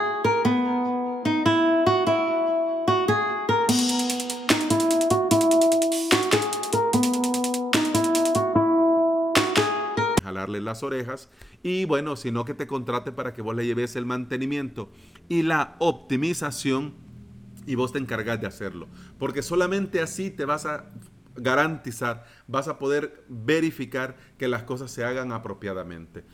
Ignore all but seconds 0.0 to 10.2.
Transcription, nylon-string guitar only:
0.00 0.22 G#4 medium
0.24 0.40 A#4 medium
0.45 1.22 B3 loud
1.25 1.41 D#4 medium
1.46 1.84 E4 medium
1.86 2.03 F#4 medium
2.07 2.84 E4 loud
2.88 3.04 F#4 medium
3.08 3.46 G#4 medium
3.49 3.65 A#4 medium
3.68 4.46 B3 medium
4.50 4.66 D#4 medium
4.70 5.08 E4 medium
5.11 5.27 F#4 medium
5.31 6.08 E4 loud
6.12 6.28 F#4 medium
6.33 6.71 G#4 medium
6.73 6.89 A#4 medium
6.93 7.70 B3 loud
7.74 7.90 D#4 medium
7.94 8.32 E4 medium
8.35 8.51 F#4 medium
8.55 9.32 E4 loud
9.36 9.52 F#4 medium
9.57 9.95 G#4 medium
9.97 10.13 A#4 medium

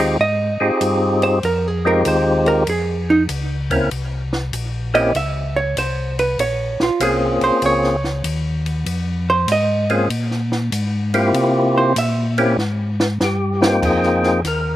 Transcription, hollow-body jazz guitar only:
0.21 1.19 D#5 medium
1.23 1.43 C5 loud
1.45 1.68 A#4 medium
1.68 1.86 G#4 medium
1.87 2.06 A#4 medium
2.08 2.47 C5 loud
2.48 2.67 A#4 loud
2.69 3.09 G#4 medium
3.10 3.22 D#4 medium
4.95 5.15 D#5 loud
5.16 5.56 E5 loud
5.56 5.76 C#5 loud
5.78 6.18 C5 loud
6.19 6.39 B4 loud
6.40 6.80 C#5 loud
6.83 7.02 F4 medium
7.03 7.42 G#4 medium
7.44 7.63 C5 medium
7.66 8.64 C#5 loud
9.30 9.49 C5 loud
9.52 9.91 D#5 loud
11.78 11.97 C5 medium
11.98 12.23 E5 loud

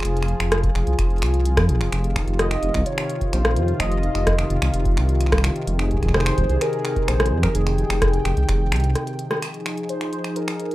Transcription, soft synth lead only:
2.39 2.88 D#5 loud
2.86 3.35 C#5 loud
3.33 3.79 C5 loud
3.80 4.70 D#5 loud
6.15 6.63 C5 loud
6.61 7.10 A#4 loud
7.08 7.43 C5 loud
7.43 7.56 A#4 medium
7.55 8.96 G#4 loud
9.89 10.11 C5 loud
10.13 10.35 C5 loud
10.36 10.75 A#4 loud

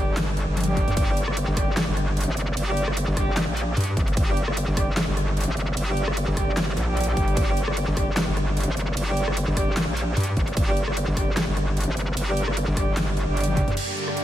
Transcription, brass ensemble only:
0.00 0.15 G3 medium
0.00 0.15 D4 medium
0.00 0.15 G4 loud
0.68 1.05 G3 medium
0.68 1.05 D4 medium
0.68 1.05 G4 loud
1.08 1.18 G3 loud
1.08 1.18 D4 medium
1.08 1.18 G4 loud
1.57 1.69 G3 medium
1.57 1.69 D4 medium
1.57 1.69 G4 medium
2.68 2.85 G3 medium
2.68 2.85 D4 medium
2.68 2.85 G4 loud
3.17 3.35 G3 medium
3.17 3.35 D4 medium
3.17 3.35 G4 loud
4.28 4.38 G3 loud
4.28 4.38 D4 medium
4.28 4.38 G4 loud
4.77 4.89 G3 medium
4.77 4.89 D4 medium
4.77 4.89 G4 loud
5.88 6.05 G3 medium
5.88 6.05 D4 medium
5.88 6.05 G4 loud
6.37 6.55 G3 medium
6.37 6.55 D4 medium
6.37 6.55 G4 loud
6.88 7.05 G3 medium
6.88 7.05 D4 medium
6.88 7.05 G4 medium
7.08 7.45 G3 medium
7.08 7.45 D4 medium
7.08 7.45 G4 loud
7.48 7.58 G3 loud
7.48 7.58 D4 medium
7.48 7.58 G4 loud
7.97 8.09 G3 medium
7.97 8.09 D4 medium
7.97 8.09 G4 loud
9.08 9.25 G3 medium
9.08 9.25 D4 medium
9.08 9.25 G4 loud
9.57 9.75 G3 loud
9.57 9.75 D4 medium
9.57 9.75 G4 loud
10.68 10.78 G3 loud
10.68 10.78 D4 medium
10.68 10.78 G4 loud
11.17 11.29 G3 medium
11.17 11.29 D4 medium
11.17 11.29 G4 loud
12.28 12.45 G3 loud
12.28 12.45 D4 medium
12.28 12.45 G4 loud
12.77 12.95 G3 loud
12.77 12.95 D4 medium
12.77 12.95 G4 loud
13.28 13.45 G3 medium
13.28 13.45 D4 medium
13.28 13.45 G4 medium
13.48 13.76 G3 medium
13.48 13.76 D4 medium
13.48 13.76 G4 loud

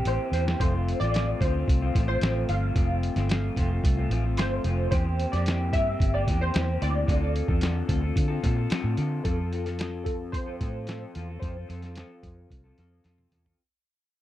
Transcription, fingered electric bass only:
0.05 0.16 A1 medium
0.32 0.54 E2 medium
0.60 0.93 F1 loud
1.01 1.33 A1 medium
1.41 1.63 D2 loud
1.68 1.90 C2 loud
1.95 2.17 A1 loud
2.22 2.43 A1 medium
2.49 2.71 G1 loud
2.76 3.08 F1 loud
3.16 3.49 G1 medium
3.57 3.78 F1 medium
3.84 4.06 C2 loud
4.09 4.37 A1 medium
4.37 4.59 G1 medium
4.64 4.86 F1 loud
4.92 5.24 E2 loud
5.33 5.73 F2 medium
5.73 5.95 G2 medium
6.00 6.29 G1 loud
6.28 6.49 E2 medium
6.56 6.77 E2 loud
6.82 7.03 D2 loud
7.08 7.41 D2 loud
7.49 7.81 E2 medium
7.89 8.11 D2 medium
8.16 8.38 D3 loud
8.44 8.66 A#2 loud
8.71 muted fingered electric bass stroke medium
8.84 8.95 A2 medium
8.98 9.20 D3 loud
9.25 10.57 F2 loud
10.61 11.04 A2 medium
11.16 11.37 E2 medium
11.42 11.63 F2 loud
11.69 12.02 F2 medium
12.24 12.45 F2 medium
12.51 12.72 C2 medium
12.78 13.00 F2 medium
13.05 13.26 F2 medium
13.31 13.53 E2 medium

